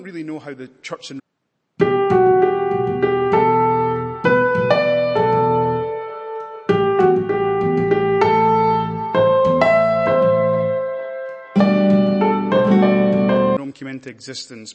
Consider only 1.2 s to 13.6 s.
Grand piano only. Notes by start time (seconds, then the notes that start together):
1.81 G4
2.11 F#4
2.42 G4
3.02 G4
3.33 A4
4.25 B4
4.71 D5
5.15 A4
6.69 G4
6.99 F#4
7.29 G4
7.91 G4
8.21 A4
9.15 C5
9.61 E5
10.07 C5
11.60 D5
12.21 A4
12.52 C5
12.82 D5
13.29 C5